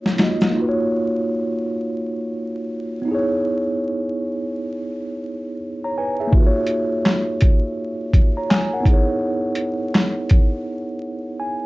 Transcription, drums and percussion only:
0.06 snare medium
0.06 shaker soft
0.18 snare medium
0.18 closed hi-hat medium
0.18 shaker soft
0.41 snare medium
0.41 shaker soft
6.33 kick loud
6.67 closed hi-hat medium
7.06 snare medium
7.06 clap medium
7.41 kick medium
7.41 closed hi-hat medium
8.13 kick medium
8.13 closed hi-hat medium
8.51 snare loud
8.51 clap medium
8.86 kick medium
8.86 closed hi-hat medium
9.55 closed hi-hat medium
9.95 snare loud
9.95 clap medium
10.29 kick medium
10.29 closed hi-hat medium

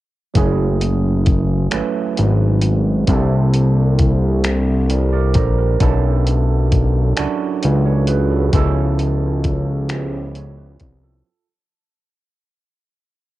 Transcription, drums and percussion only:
0.35 kick loud
0.35 closed hi-hat medium
0.81 closed hi-hat soft
1.26 kick medium
1.26 closed hi-hat soft
1.71 finger snap medium
1.71 closed hi-hat medium
2.17 closed hi-hat soft
2.62 closed hi-hat soft
3.07 kick loud
3.07 closed hi-hat medium
3.54 closed hi-hat soft
3.99 kick medium
3.99 closed hi-hat soft
4.44 finger snap medium
4.44 closed hi-hat medium
4.90 closed hi-hat soft
5.34 kick medium
5.34 closed hi-hat soft
5.80 kick loud
5.80 closed hi-hat medium
6.27 closed hi-hat soft
6.72 kick medium
6.72 closed hi-hat soft
7.17 finger snap medium
7.17 closed hi-hat medium
7.63 closed hi-hat soft
8.07 closed hi-hat soft
8.53 kick medium
8.53 closed hi-hat medium
8.99 closed hi-hat soft
9.44 kick medium
9.44 closed hi-hat soft
9.89 finger snap medium
9.89 closed hi-hat medium
10.35 closed hi-hat soft
10.80 kick medium
10.80 closed hi-hat soft

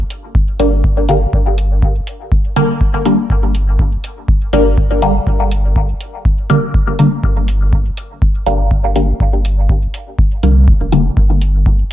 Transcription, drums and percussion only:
0.10 closed hi-hat medium
0.35 kick loud
0.60 closed hi-hat medium
0.84 kick loud
1.09 closed hi-hat medium
1.33 kick loud
1.58 closed hi-hat medium
1.82 kick loud
2.07 closed hi-hat medium
2.32 kick loud
2.56 closed hi-hat medium
2.81 kick loud
3.06 closed hi-hat medium
3.30 kick loud
3.55 closed hi-hat medium
3.79 kick loud
4.04 closed hi-hat medium
4.28 kick loud
4.53 closed hi-hat medium
4.78 kick loud
5.02 closed hi-hat medium
5.27 kick loud
5.51 closed hi-hat medium
5.76 kick loud
6.01 closed hi-hat medium
6.25 kick loud
6.50 closed hi-hat medium
6.74 kick loud
6.99 closed hi-hat medium
7.24 kick loud
7.48 closed hi-hat medium
7.73 kick loud
7.97 closed hi-hat medium
8.22 kick loud
8.46 closed hi-hat medium
8.71 kick loud
8.96 closed hi-hat medium
9.20 kick loud
9.45 closed hi-hat medium
9.69 kick loud
9.94 closed hi-hat medium
10.19 kick loud
10.43 closed hi-hat medium
10.68 kick loud
10.92 closed hi-hat medium
11.17 kick loud
11.42 closed hi-hat medium
11.66 kick loud

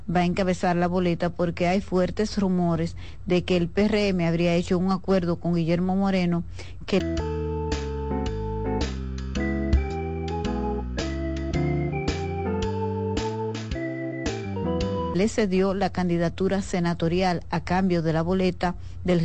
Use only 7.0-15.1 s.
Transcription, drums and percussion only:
7.00 ride soft
7.17 kick soft
7.17 ride medium
7.72 kick soft
7.72 snare medium
7.72 hi-hat pedal soft
7.72 ride medium
8.26 kick soft
8.26 ride soft
8.81 kick soft
8.81 snare medium
8.81 hi-hat pedal soft
8.81 ride medium
9.18 ride soft
9.35 kick soft
9.35 ride medium
9.73 kick medium
9.73 ride medium
9.90 hi-hat pedal soft
10.28 ride soft
10.44 kick soft
10.44 ride medium
10.98 kick soft
10.98 snare medium
10.98 hi-hat pedal medium
10.98 ride medium
11.37 ride soft
11.53 kick soft
11.53 ride medium
12.08 kick soft
12.08 snare medium
12.08 hi-hat pedal medium
12.08 ride medium
12.62 kick soft
12.62 ride medium
13.17 kick soft
13.17 snare medium
13.17 hi-hat pedal soft
13.17 ride medium
13.55 snare soft
13.55 ride soft
13.71 kick soft
13.71 ride soft
14.26 kick soft
14.26 snare medium
14.26 hi-hat pedal medium
14.26 ride medium
14.80 kick soft
14.80 ride medium

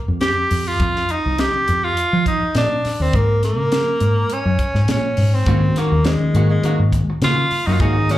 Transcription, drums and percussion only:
0.21 snare loud
0.21 closed hi-hat medium
0.51 open hi-hat medium
0.80 kick loud
0.80 closed hi-hat medium
0.96 snare soft
1.09 closed hi-hat soft
1.38 snare loud
1.38 closed hi-hat medium
1.68 closed hi-hat medium
1.97 closed hi-hat medium
2.26 kick medium
2.26 closed hi-hat medium
2.55 snare loud
2.55 closed hi-hat medium
2.85 snare soft
2.85 open hi-hat medium
3.13 kick medium
3.13 closed hi-hat medium
3.43 snare soft
3.43 closed hi-hat medium
3.72 snare loud
3.72 closed hi-hat medium
4.00 closed hi-hat medium
4.30 closed hi-hat medium
4.59 kick medium
4.59 closed hi-hat medium
4.75 snare soft
4.88 snare loud
4.88 closed hi-hat medium
5.17 open hi-hat medium
5.46 kick loud
5.46 closed hi-hat medium
5.46 muted conga soft
5.76 snare soft
5.76 closed hi-hat medium
6.05 snare loud
6.05 closed hi-hat medium
6.05 high conga medium
6.35 closed hi-hat medium
6.35 muted conga soft
6.63 closed hi-hat medium
6.63 muted conga soft
6.63 high conga medium
6.93 kick medium
6.93 closed hi-hat medium
6.93 muted conga soft
7.22 snare loud
7.22 closed hi-hat medium
7.22 high conga medium
7.51 open hi-hat medium
7.80 kick loud
7.80 closed hi-hat medium
7.80 muted conga soft
8.09 snare soft
8.09 closed hi-hat medium

